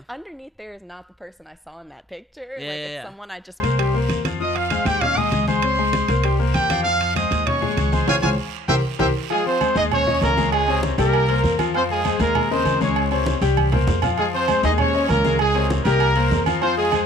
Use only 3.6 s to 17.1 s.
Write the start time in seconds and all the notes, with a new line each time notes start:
Already playing: C5 C6
3.63 C2 A#3 A#4 C5, high timbale, short guiro
3.78 G3 G4 G5, high conga, high timbale, long guiro
3.94 A#3 A#4 C5, high conga
4.09 F2, high conga, high timbale, short guiro
4.25 F3 F4 F5, high conga, high timbale, short guiro
4.40 F3 F4 D#5 F5 D#6, high conga, long guiro
4.55 F5, high conga, high timbale
4.70 G#3 G#4 C5, high conga, high timbale, short guiro
4.85 D#2 G4 G5, high conga, high timbale, short guiro
5.01 C#4 C#5 D#5 F5, high conga, low conga, high timbale, long guiro
5.17 G#3 G#4 D#5 G#5 D#6, high conga, low conga
5.32 C#2, high conga, high timbale, short guiro
5.47 G#3 G#4 C5 G#5 C6, high conga, short guiro
5.62 C4 C5 C#5, high timbale, long guiro
5.78 G#3 G#4 G#5, high conga
5.93 high conga, high timbale, short guiro
6.08 C2 A#3 A#4 C5, high timbale, short guiro
6.24 G3 G4 G5, high conga, high timbale, long guiro
6.39 A#3 A#4 C5, high conga
6.54 F2 G4 G5, high conga, high timbale, short guiro
6.70 F3 F4 F5, high conga, high timbale, short guiro
6.84 F3 F4 F5, high conga, long guiro
7.01 high conga, high timbale
7.15 G#3 G#4 C5 D#5 D#6, high conga, high timbale, short guiro
7.31 D#2, high conga, high timbale, short guiro
7.46 C#4 C#5 D#5 C#6, high conga, low conga, high timbale, long guiro
7.61 G#3 G#4 G#5, high conga, low conga
7.77 C#2, high conga, high timbale, short guiro
7.92 G#3 G#4 C5 G#5 C6, high conga, short guiro
8.07 C#2 G#4 C5 C#5 F5 G#5, high conga, high timbale, long guiro
8.22 C#2 G#4 C5 C#5 F5 G#5, high conga, high timbale, long guiro
8.68 C2 G4 A#4 C5 E5 G5, high conga, high timbale, long guiro
8.99 C2 G4 A#4 C5 E5 G5, high conga, high timbale, long guiro
9.30 F3 G#3 F4 G#4 F5, high conga, low agogo, long guiro
9.46 C4 C5, high conga
9.61 G#3 G#4 C5, high conga, low agogo, short guiro
9.76 D#2 G#3 D#4 G#4 D#5 G#5, high conga, low agogo, short guiro
9.91 C#4 C#5, high conga, low conga, low agogo, long guiro
10.07 C#4 C#5 D#5, high conga, low conga
10.21 C#2 A#3 A#4, high conga, low timbale, low agogo, short guiro
10.37 G#3 G#4 G#5, high conga, short guiro
10.52 G#3 G#4, high conga, low agogo, long guiro
10.68 C3 C5 C#5, high conga, low agogo
10.83 high conga, short guiro
10.98 C2 G3 A#3 G4 A#4 G5, low agogo, short guiro
11.13 high conga, low agogo, long guiro
11.29 A#3 A#4 C5, high conga, low agogo
11.43 F2, high conga, short guiro
11.59 F3 F4 F5, high conga, low agogo, short guiro
11.74 F3 C4 F4 C5 F5, high conga, low agogo, long guiro
11.90 G#3 G#4, high conga
12.04 G#3 G#4 C5, high conga, low agogo, short guiro
12.19 D#2 G#3 A#3 G#4 A#4 G#5, high conga, low agogo, short guiro
12.35 high conga, low conga, low agogo, long guiro
12.51 C#3 C4 A#4 C5 D#5, high conga
12.65 C#2, high conga, low agogo, short guiro
12.81 G#3 C#4 G#4 C#5 G#5, high conga, short guiro
12.96 high conga, low agogo, long guiro
13.11 C3 C5 C#5, high conga, low agogo
13.26 high conga, short guiro
13.41 C2 G3 G4 G5, low agogo, short guiro
13.57 high conga, low agogo, long guiro
13.72 A#3 A#4 C5, low conga, low agogo
13.87 F2, low conga, low timbale, short guiro
14.02 F3 F4 F5, low conga, low agogo, short guiro
14.17 F3 G#3 F4 G#4 F5, high conga, low agogo, long guiro
14.33 C4 C5, high conga
14.48 G#3 G#4 C5, high conga, low agogo, short guiro
14.63 D#2 G#3 D#4 G#4 D#5 G#5, high conga, low agogo, short guiro
14.78 C#4 C#5, high conga, low conga, low agogo, long guiro
14.94 C#4 C#5 D#5, high conga
15.09 C#2 A#3 A#4, high conga, low agogo, short guiro
15.24 G#3 G#4 G#5, high conga, short guiro
15.39 G#3 G#4, high conga, low agogo, long guiro
15.55 C3 C5 C#5, high conga, low agogo
15.70 high conga, short guiro
15.85 C2 G3 A#3 G4 A#4 G5, low agogo, short guiro
16.00 high conga, low agogo, long guiro
16.16 A#3 A#4 C5, high conga, low agogo
16.31 F2, high conga, low timbale, short guiro
16.46 F3 F4 F5, high conga, low agogo, short guiro
16.61 F3 C4 F4 C5 F5, high conga, low agogo, long guiro
16.76 G#3 G#4, high conga
16.92 G#3 G#4 C5, high conga, low agogo, short guiro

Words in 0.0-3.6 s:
underneath there is not the person I saw in that picture. Yeah, like yeah, it's someone I just